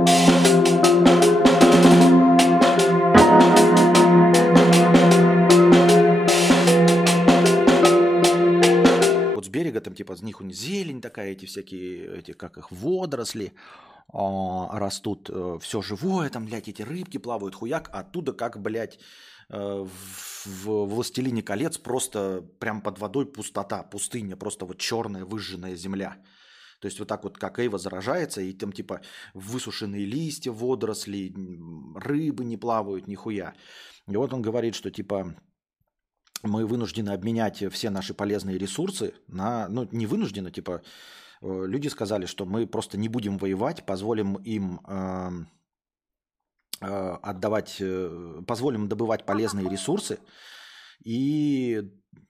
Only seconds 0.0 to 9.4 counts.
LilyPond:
<<
  \new Staff \with { instrumentName = "Synth bell" } { \time 4/4 \key aes \major \tempo 4 = 77 f''8 g'8 f'8 aes'8 f'8 c'8 f''8 g'8 | f'8 aes'8 f'8 ces''8 f''8 g'8 f'8 aes'8 | f'8 ces''8 f''8 g'8 f'8 f'8 bes'8 g'8 | }
  \new Staff \with { instrumentName = "Upright piano" } { \time 4/4 \key aes \major <f aes c' ees'>1 | <aes ces' ees' bes''>1~ | <aes ces' ees' bes''>1 | }
  \new Staff \with { instrumentName = "String section" } { \time 4/4 \key aes \major <f f'>1~ | <f f'>1~ | <f f'>1 | }
  \new DrumStaff \with { instrumentName = "Drums" } \drummode { \time 4/4 hho16 sn16 hh16 hh16 hh16 sn16 hh16 sn16 <hh sn>32 <hh sn>32 <hh sn>32 <hh sn>32 hh8 hh16 sn16 hh8 | hh16 sn16 hh16 hh16 hh8 hh16 sn16 hh16 sn16 hh8 hh16 sn16 hh8 | hho16 sn16 hh16 hh16 hh16 sn16 hh16 sn16 hh8 hh8 hh16 sn16 hh8 | }
>>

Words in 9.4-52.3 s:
вот с берега, там типа с них у них зелень такая, эти всякие, эти как их, водоросли. А, растут э, все живое, там, блядь, эти рыбки плавают, хуяк, оттуда как, блядь, э, в, «Властелине колец» просто прям под водой пустота, пустыня, просто вот черная выжженная земля. То есть вот так вот, как Эйва заражается, и там типа высушенные листья, водоросли, рыбы не плавают, нихуя. И вот он говорит, что типа мы вынуждены обменять все наши полезные ресурсы на, ну не вынуждены, типа люди сказали, что мы просто не будем воевать, позволим им э, э, отдавать, э, позволим добывать полезные ресурсы, и